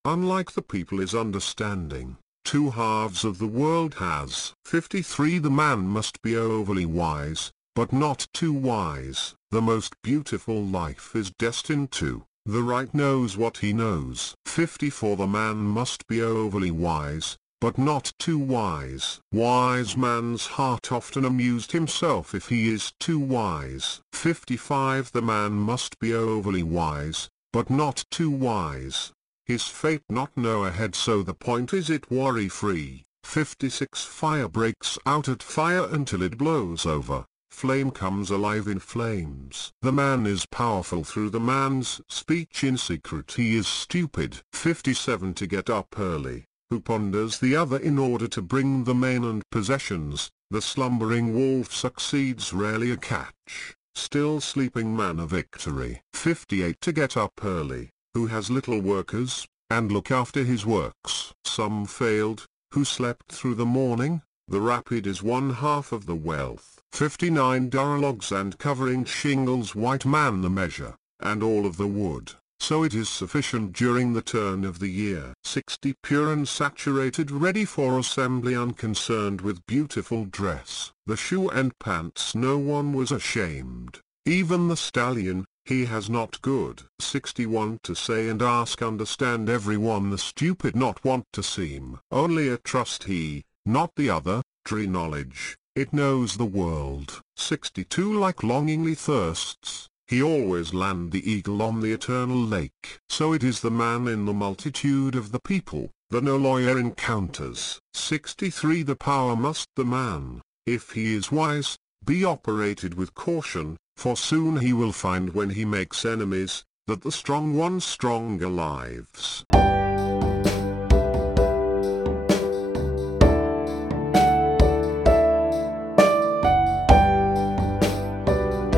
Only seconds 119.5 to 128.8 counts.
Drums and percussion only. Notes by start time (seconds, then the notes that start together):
119.53 kick, floor tom, tambourine
119.98 tambourine
120.21 floor tom, tambourine
120.44 snare, tambourine
120.90 kick, floor tom, tambourine
121.14 floor tom, tambourine
121.37 kick, floor tom, tambourine
121.83 tambourine
122.06 floor tom
122.29 snare, tambourine
122.52 tambourine
122.75 floor tom, tambourine
122.97 tambourine
123.21 kick, floor tom, tambourine
123.67 tambourine
123.91 floor tom
124.14 snare, tambourine
124.60 kick, floor tom, tambourine
124.83 tambourine
125.06 kick, floor tom, tambourine
125.52 tambourine
125.98 snare, tambourine
126.22 tambourine
126.43 floor tom, tambourine
126.66 tambourine
126.89 kick, floor tom, tambourine
127.36 tambourine
127.58 floor tom, tambourine
127.82 snare, tambourine
128.27 floor tom, tambourine
128.51 tambourine
128.73 kick, floor tom, tambourine